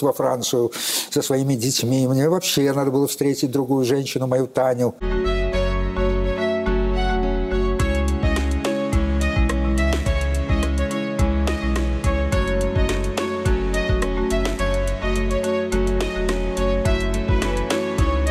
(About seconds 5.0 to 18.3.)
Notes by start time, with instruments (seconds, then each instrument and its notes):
Already playing: sub bass E1, nylon-string guitar F#2 F#3 A3 C#4
5.11 marimba A3 C#4 F#4
5.25 sub bass F#1, violin section E5
5.53 sub bass F#1, nylon-string guitar F#2, violin section C#5
5.96 sub bass F#1, marimba A3 C#4 F#4, violin section C#5
6.10 nylon-string guitar A3
6.25 violin section C#5
6.38 marimba A3 C#4 F#4, violin section E5
6.66 sub bass F#1, nylon-string guitar F#3 A3 C#4, marimba A3 C#4 F#4
6.95 violin section F#5
7.09 sub bass E1, marimba A3 C#4 F#4
7.23 nylon-string guitar C#4
7.51 sub bass F#1, marimba A3 C#4 F#4, violin section C#5
7.79 sub bass C#2, nylon-string guitar C#3, marimba G#3 C#4 E4, violin section C#5, kick, closed hi-hat
7.95 closed hi-hat
8.08 closed hi-hat
8.23 sub bass C#2, marimba G#3 C#4 E4, violin section D#5, kick
8.36 nylon-string guitar G#3, cross-stick, snare, closed hi-hat
8.51 closed hi-hat
8.64 marimba G#3 C#4 E4, violin section C#5, snare, closed hi-hat
8.93 sub bass C#2, nylon-string guitar E3 G#3 C#4, marimba G#3 C#4 E4, kick, closed hi-hat
9.21 violin section D#5, closed hi-hat
9.36 sub bass B1, marimba G#3 C#4 E4, kick
9.49 nylon-string guitar C#4, cross-stick, closed hi-hat
9.64 marimba G#3 C#4 E4
9.78 sub bass C#2, violin section E5, closed hi-hat
9.93 snare
10.06 sub bass C#2, nylon-string guitar C#3, violin section C#5, kick, closed hi-hat
10.21 closed hi-hat
10.35 closed hi-hat
10.49 sub bass C#2, marimba G#3 C#4 E4, violin section D#5, kick
10.63 nylon-string guitar G#3, cross-stick, closed hi-hat
10.78 violin section C#5, closed hi-hat
10.90 marimba G#3 C#4 E4, violin section C#5, closed hi-hat
11.19 sub bass C#2, nylon-string guitar E3 G#3 C#4, marimba G#3 C#4 E4, kick, closed hi-hat
11.47 violin section D#5, snare, closed hi-hat
11.62 sub bass B1, marimba G#3 C#4 E4
11.76 nylon-string guitar C#4, cross-stick, snare, closed hi-hat
12.04 sub bass C#2, marimba G#3 C#4 E4, violin section C#5, kick, closed hi-hat
12.32 sub bass F#1, nylon-string guitar F#2, marimba A3 C#4 F#4, violin section C#5, kick, closed hi-hat
12.48 closed hi-hat
12.61 closed hi-hat
12.75 sub bass F#1, marimba A3 C#4 F#4, violin section D#5, kick
12.89 nylon-string guitar A3, cross-stick, snare, closed hi-hat
13.04 closed hi-hat
13.17 marimba A3 C#4 F#4, violin section C#5, snare, closed hi-hat
13.45 sub bass F#1, nylon-string guitar F#3 A3 C#4, marimba A3 C#4 F#4, kick, closed hi-hat
13.74 violin section D#5, closed hi-hat
13.89 sub bass E1, marimba A3 C#4 F#4, kick
14.02 nylon-string guitar C#4, cross-stick, closed hi-hat
14.17 marimba A3 C#4 F#4
14.30 sub bass F#1, violin section E5, closed hi-hat
14.45 snare
14.59 sub bass F#1, nylon-string guitar F#2, violin section C#5, closed hi-hat
14.74 closed hi-hat
14.87 closed hi-hat
15.02 sub bass F#1, marimba A3 C#4 F#4, violin section D#5
15.15 nylon-string guitar A3, closed hi-hat
15.30 violin section C#5, closed hi-hat
15.43 marimba A3 C#4 F#4, violin section C#5, closed hi-hat
15.72 sub bass F#1, nylon-string guitar F#3 A3 C#4, marimba A3 C#4 F#4, closed hi-hat
15.87 closed hi-hat
16.00 violin section D#5, snare, closed hi-hat
16.15 sub bass E1, marimba A3 C#4 F#4
16.29 nylon-string guitar C#4, cross-stick, snare, closed hi-hat
16.57 sub bass F#1, marimba A3 C#4 F#4, violin section C#5, closed hi-hat
16.85 sub bass F#1, nylon-string guitar F#2, marimba A3 E4 F#4, violin section E5, kick, closed hi-hat
17.00 closed hi-hat
17.14 nylon-string guitar A3, closed hi-hat
17.28 sub bass F#1, marimba A3 E4 F#4, violin section B4, kick
17.42 nylon-string guitar E3 A3 C#4, cross-stick, snare, closed hi-hat
17.57 closed hi-hat
17.70 nylon-string guitar E3, marimba A3 E4 F#4, violin section C#5, snare, closed hi-hat
17.98 sub bass C#2, nylon-string guitar C#3, marimba C#4 D#4 E4, violin section C#5, kick, closed hi-hat
18.27 violin section D#5, closed hi-hat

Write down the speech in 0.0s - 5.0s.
во Францию со своими детьми детьми, мне вообще надо было встретить другую женщину, мою Таню.